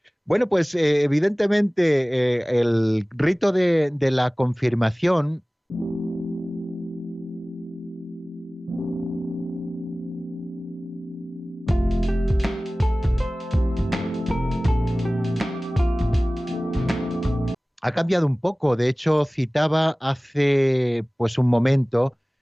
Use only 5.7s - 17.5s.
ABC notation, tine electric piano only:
X:1
M:4/4
L:1/8
Q:"Swing 16ths" 1/4=81
K:F
V:1 name="Tine electric piano"
[F,A,CEG]8 | [F,B,C_D=DG]8 | [F,A,CGe]3 z2 [F,A,CEG] [F,A,CEA]2 | [F,B,CDG]3 z2 [F,B,CDA] [F,B,CDA]2 |]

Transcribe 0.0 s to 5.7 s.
Bueno, pues eh, evidentemente eh, el rito de, de la confirmación